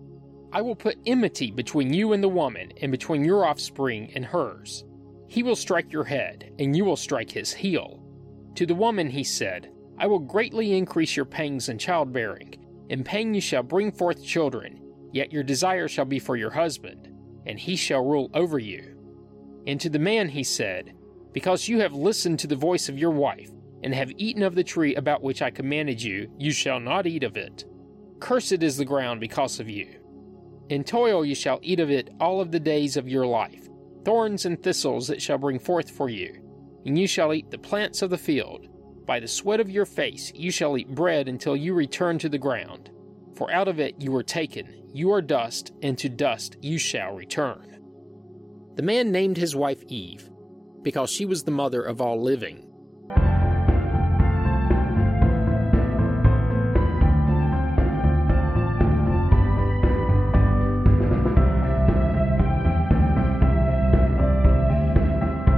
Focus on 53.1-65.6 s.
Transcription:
53.15 F1 C3 F3 A3 C4 F4 A4 C5 A5, kick, crash
53.32 G5
53.42 A3 C4 F4 A4 D5, closed hi-hat, floor tom
53.67 A3 C4 F4 G4 A4 F5, kick, snare, closed hi-hat
53.83 G5, closed hi-hat
53.93 F1 A3 C4 F4 A4, closed hi-hat, floor tom
54.18 F3 A3 C4 F4 A4 F5, kick, closed hi-hat
54.35 A5
54.45 C2 A3 C4 F4 C5, closed hi-hat
54.69 B1 A3 C4 F4 A4 C5 G5, kick, snare, closed hi-hat
54.96 G1 A3 C4 F4 A4 C5 F5, snare, closed hi-hat, floor tom
55.21 A1 A2 E3 A3 B3 C4 E4 A4 B4 C5 E5, kick, closed hi-hat
55.47 A3 B3 C4 E4 A4 B4 C5, closed hi-hat, floor tom
55.73 A3 B3 C4 E4 A4 B4 D5, kick, snare, closed hi-hat
55.98 A1 A3 B3 C4 E4 A4 B4 C5, closed hi-hat, floor tom
56.24 A1 A2 E3 A3 B3 C4 E4 A4 B4 C5, kick, closed hi-hat
56.50 A3 B3 C4 E4 A4 B4 C5, closed hi-hat
56.75 E2 A3 B3 C4 E4 A4 B4 C5 B5, kick, snare, closed hi-hat
57.00 D2 D3 C4 F4 C5 D5 G5, kick, snare, closed hi-hat, floor tom
57.27 D3 A3 C4 F4 C5 A5, closed hi-hat
57.42 G5
57.52 C4 F4 C5, closed hi-hat, floor tom
57.68 closed hi-hat
57.77 A3 C4 F4 C5 D5 F5, kick, snare, closed hi-hat
57.93 G5, closed hi-hat
58.03 D2 C4 F4 C5 D5, closed hi-hat, floor tom
58.29 D3 A3 C4 F4 C5 D5 A5, kick, closed hi-hat
58.43 A5
58.55 A1 C4 F4 C5 D5, closed hi-hat
58.80 D2 A3 C4 F4 C5 D5 G5, kick, snare, closed hi-hat
59.06 F1 C4 F4 C5 D5 A5, closed hi-hat, floor tom
59.32 G1 G2 G3 B3 D4 G4 B4 D5 B5, kick, closed hi-hat
59.57 B3 D4 G4 B4 D5, closed hi-hat, floor tom
59.82 G3 B3 D4 G4 B4 D5, kick, snare, closed hi-hat
59.98 closed hi-hat
60.08 G1 B3 D4 G4 B4 D5, closed hi-hat, floor tom
60.33 G1 G3 B3 D4 G4 B4 D5, kick, closed hi-hat
60.60 D4 G4 B4, closed hi-hat
60.85 G1 G3 D4 G4 B4 D5 B5, kick, snare
60.99 F5 D6, snare
61.11 B1 D4 G4 B4 F5 D6, snare
61.25 D5 B5, snare
61.36 C2 C3 E3 G3 C4 E4 G4 C5 E5, kick, crash
61.62 G3 C4 E4 G4 C5 D5 E5, hi-hat pedal, open hi-hat
61.77 C2
61.88 G3 C4 E4 G4 C5 E5, kick, snare, hi-hat pedal, open hi-hat
62.13 C2 G3 C4 E4 G4 C5 E5, floor tom, hi-hat pedal, open hi-hat
62.39 C3 E3 G3 C4 E4 G4 C5 E5 G5, kick, hi-hat pedal, open hi-hat
62.65 E2 G3 C4 E4 G4 C5 E5, floor tom, hi-hat pedal, open hi-hat
62.90 D2 G3 C4 E4 G4 C5 D5 G5, kick, snare, hi-hat pedal, open hi-hat
63.16 B1 G3 C4 E4 G4 C5 E5, snare, floor tom, hi-hat pedal, open hi-hat
63.41 C2 C3 E3 G3 C4 E4 G4 C5 E5, kick, hi-hat pedal, open hi-hat
63.67 G3 C4 E4 G4 C5 E5, hi-hat pedal, open hi-hat
63.82 C2
63.92 G3 C4 E4 G4 C5 E5, kick, snare, hi-hat pedal, open hi-hat
64.18 C2 G3 C4 E4 G4 C5 D5 E5, floor tom, hi-hat pedal, open hi-hat
64.44 C3 E3 G3 C4 E4 G4 C5 E5, kick, hi-hat pedal, open hi-hat
64.69 D2 G3 C4 E4 G4 C5 G5, hi-hat pedal, open hi-hat
64.95 G3 C4 E4 G4 C5 E5, kick, snare, hi-hat pedal, open hi-hat
65.21 G3 C4 E4 G4 C5 E5, snare, floor tom, hi-hat pedal, open hi-hat
65.46 C2 C3 E3 G3 C4 E4 G4 C5 E5, kick, hi-hat pedal, open hi-hat

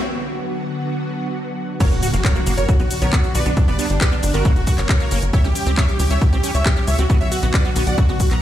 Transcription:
0.04 D3 F#3 B3 F#4
1.80 C#3 F#3 A#3 F#4 A#4 C#5, kick, closed hi-hat, crash, impact, shaker
1.91 F#1 F#4, closed hi-hat, shaker
2.02 F#4, open hi-hat, shaker
2.13 F#1 A#3 F#4, closed hi-hat, shaker
2.24 A#4 C#5, kick, clap, closed hi-hat, shaker
2.35 A#3 F#4, closed hi-hat, shaker
2.46 F#1 A#3 F#4, open hi-hat, shaker
2.57 F#1 A#4 C#5, closed hi-hat, shaker
2.68 D3 B3 F#4, kick, closed hi-hat, shaker
2.80 B1 B3 F#4, closed hi-hat, shaker
2.91 F#4, open hi-hat, shaker
3.02 B1 B3 A#4 C#5, closed hi-hat, shaker
3.13 B3 F#4, kick, clap, closed hi-hat, shaker
3.24 F#4, closed hi-hat, shaker
3.35 B1 F#4 B4 D5, open hi-hat, shaker
3.46 B1 B3 D4, closed hi-hat, shaker
3.57 G3 D4 G4, kick, closed hi-hat, shaker
3.68 G1 B3 B4 D5, closed hi-hat, shaker
3.79 B3 D4, open hi-hat, shaker
3.90 G1 D4, closed hi-hat, shaker
4.01 G4 B4, kick, clap, closed hi-hat, shaker
4.12 B3 D4, closed hi-hat, shaker
4.23 G1 D4, open hi-hat, shaker
4.34 G1 B3 F#4 A#4, closed hi-hat, shaker
4.45 C#3 F#3 A#3 F#4, kick, closed hi-hat, shaker
4.56 F#1 F#4, closed hi-hat, shaker
4.67 F#4, kick, open hi-hat, shaker
4.78 F#1 A#3 A#4 C#5, clap, closed hi-hat, shaker
4.89 kick, clap, closed hi-hat, shaker
5.00 A#3, closed hi-hat, shaker
5.11 F#1 A#3, open hi-hat, shaker
5.22 F#1, closed hi-hat, shaker
5.33 E3 G3 C#4 G4 C#5 E5, kick, closed hi-hat, shaker
5.44 C#2 C#4 G4, closed hi-hat, shaker
5.55 G4, open hi-hat, shaker
5.66 C#2 C4 G4, closed hi-hat, shaker
5.77 C#4 C#5 E5, kick, clap, closed hi-hat, shaker
5.88 G4, closed hi-hat, shaker
5.99 C#2 G4, open hi-hat, shaker
6.10 C#2 C#4 C#5 E5, closed hi-hat, shaker
6.21 G4, kick, closed hi-hat, shaker
6.32 C#2 C4 G4, closed hi-hat, shaker
6.43 C#4 G4, open hi-hat, shaker
6.54 C#2 C#5 E5, closed hi-hat, shaker
6.65 G4, kick, clap, closed hi-hat, shaker
6.76 C#4 G4, closed hi-hat, shaker
6.87 C#2 C#5 E5, open hi-hat, shaker
6.98 C#2 C4 F#4, closed hi-hat, shaker
7.09 D3 F#3 B3 F#4, kick, closed hi-hat, shaker
7.20 B1 C#5 E5, closed hi-hat, shaker
7.32 F#4, open hi-hat, shaker
7.43 B1 B3 F#4, closed hi-hat, shaker
7.54 B4 D5, kick, clap, closed hi-hat, shaker
7.65 B3 F#4, closed hi-hat, shaker
7.76 B1 B3 F#4, open hi-hat, shaker
7.87 B1 D5 F#5, closed hi-hat, shaker
7.98 F#4, kick, closed hi-hat, shaker
8.09 B1 B3 F#4, closed hi-hat, shaker
8.20 F#4, kick, open hi-hat, shaker
8.31 B1 B3 F#5 A#5, clap, closed hi-hat, shaker

